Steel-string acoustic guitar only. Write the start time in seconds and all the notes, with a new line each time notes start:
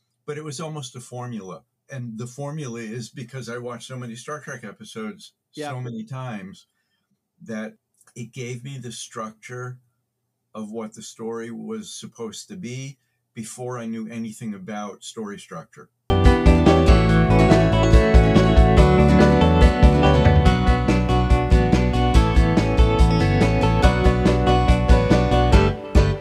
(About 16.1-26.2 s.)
Already playing: B3 D4 G4
16.24 E3 B3 D4 G4
16.55 B3 D4 G4
16.76 B3 D4 G4
16.86 A3 E4 F#4 C#5
17.39 A3 E4 F#4 C#5
17.60 E4 F#4 C#5
17.90 A3 E4 F#4 C#5
18.23 E4 F#4 C#5
18.45 E4 F#4 C#5
18.77 A3 D4 F#4 B4
19.08 D3 F#3 A3 D4 F#4 B4
19.30 A3 D4 F#4 B4
19.61 A3 D4 F#4 B4
19.92 A3 D4 F#4 B4
20.14 A3 D4 F#4 B4
20.46 B2 F#3 B3 D4 F#4 B4
20.67 B3 D4 F#4 B4
21.09 B3 D4 F#4 B4
21.50 B3 D4 F#4 B4
21.72 B3 D4 F#4 B4
21.93 B3 D4 F#4 B4
22.14 A3 B3 E4 A4 C#5
22.35 B3 E4 A4 C#5
22.77 B3 E4 A4 C#5
23.19 B3 E4 A4 C#5
23.41 B3 E4 A4 C#5
23.61 B3 E4 A4 C#5
23.82 B2 F#3 B3 D4 F#4 B4
24.04 B3 D4 F#4 B4
24.47 B3 D4 F#4 B4
24.88 B3 D4 F#4 B4
25.10 B3 D4 F#4 B4
25.31 B3 D4 F#4 B4
25.52 G3 A3 D4 G4 B4
25.95 A3 D4 G4 B4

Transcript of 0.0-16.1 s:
But it was almost a formula. And the formula is because I watched so many Star Trek episodes yeah. so many times that it gave me the structure of what the story was supposed to be before I knew anything about story structure.